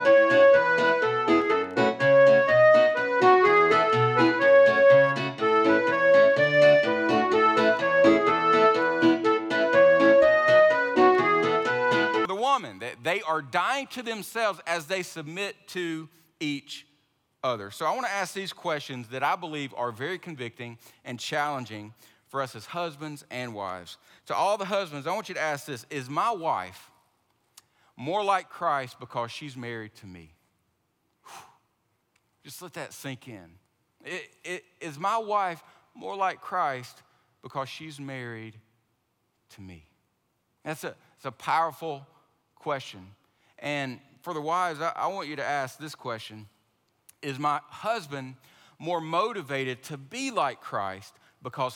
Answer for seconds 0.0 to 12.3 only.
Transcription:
0.05 A2 C#5
0.30 A3 D4 F#4
0.53 E2 B4
0.78 G#3 B3 E4
1.02 B2 A4
1.27 G#3 B3 E4 G#4
1.50 F#2 A4
1.76 A3 C#4 F#4 B4
1.99 C#3 C#5
2.27 A3 C#4 F#4
2.48 B2 D#5
2.74 B3 D#4 F#4
2.95 F#2 B4
3.21 B3 D#4 F#4
3.43 E2 G#4
3.70 B3 E4 G#4 A4
3.93 B2
4.17 B3 E4 G#4 B4
4.39 F#2 C#5
4.66 A3 C#4 F#4
4.90 C#3
5.16 A3 C#4 F#4
5.38 A2 A4
5.64 A3 C#4 E4 B4
5.87 E2
5.91 C#5
6.14 A3 C#4 E4
6.36 D3 D5
6.61 A3 D4 F#4
6.83 A2 B4
7.09 A3 D4 F#4
7.31 A2 A4
7.57 A3 C#4 E4 B4
7.79 E2 C#5
8.04 A3 C#4 E4 G#4
8.27 E2 A4
8.53 A3 B3 E4
8.74 E2 B4
9.02 G#3 B3 E4
9.24 A2 A4
9.50 A3 C#4 E4 B4
9.73 E2 C#5
10.00 A3 C#4 E4
10.21 B2 D#5
10.48 F#3 B3 D#4
10.70 F#2 B4
10.96 F#3 B3 D#4 F#4
11.18 E2 G#4
11.42 G#3 B3 E4 A4
11.65 B2 B4
11.91 G#3 B3 E4
12.14 A2 A4

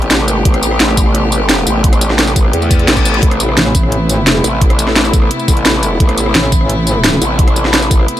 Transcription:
Already playing: A1 C3 A3 B3 G4
0.02 closed hi-hat
0.11 snare, closed hi-hat
0.28 closed hi-hat, tambourine
0.45 A1, kick, closed hi-hat
0.54 cross-stick, closed hi-hat
0.63 closed hi-hat, tambourine
0.71 cross-stick
0.80 A1, snare, closed hi-hat
0.89 cross-stick
0.97 kick, closed hi-hat, tambourine
1.06 cross-stick
1.15 closed hi-hat
1.32 closed hi-hat, tambourine
1.49 snare, closed hi-hat
1.67 A1, closed hi-hat, tambourine
1.84 kick, closed hi-hat
1.93 cross-stick, closed hi-hat, tambourine
2.01 closed hi-hat, tambourine
2.10 cross-stick, snare
2.19 snare, closed hi-hat
2.27 cross-stick, tambourine
2.36 kick, closed hi-hat, tambourine
2.45 cross-stick
2.53 E2, closed hi-hat, reverse cymbal
2.62 tambourine
2.71 kick, closed hi-hat, tambourine
2.79 closed hi-hat
2.88 A1, snare, closed hi-hat
2.97 kick, tambourine
3.05 closed hi-hat, tambourine
3.14 closed hi-hat
3.23 A1 E4, kick, closed hi-hat
3.31 cross-stick, closed hi-hat
3.40 closed hi-hat, tambourine
3.49 cross-stick
3.57 A1, snare, closed hi-hat
3.66 cross-stick
3.75 kick, closed hi-hat, tambourine
3.83 cross-stick
3.92 closed hi-hat
4.09 closed hi-hat, tambourine
4.27 snare, closed hi-hat
4.44 A1, closed hi-hat, tambourine
4.61 kick, closed hi-hat
4.70 cross-stick, closed hi-hat
4.79 closed hi-hat, tambourine
4.87 cross-stick, snare
4.96 snare, closed hi-hat
5.05 cross-stick, tambourine
5.13 kick, closed hi-hat, tambourine
5.22 cross-stick
5.31 closed hi-hat
5.39 tambourine
5.48 A1, kick, closed hi-hat, tambourine
5.57 closed hi-hat
5.65 snare, closed hi-hat
5.83 closed hi-hat, tambourine
6.00 A1, kick, closed hi-hat
6.09 cross-stick, closed hi-hat
6.18 closed hi-hat, tambourine
6.26 cross-stick
6.35 A1, snare, closed hi-hat
6.44 cross-stick
6.52 kick, closed hi-hat, tambourine
6.61 cross-stick
6.70 closed hi-hat
6.87 closed hi-hat, tambourine
7.04 snare, closed hi-hat
7.22 A1, closed hi-hat, tambourine
7.39 kick, closed hi-hat
7.48 cross-stick, closed hi-hat
7.56 closed hi-hat, tambourine
7.65 cross-stick, snare
7.74 snare, closed hi-hat
7.82 cross-stick, tambourine
7.91 kick, closed hi-hat, tambourine
8.00 cross-stick
8.08 closed hi-hat

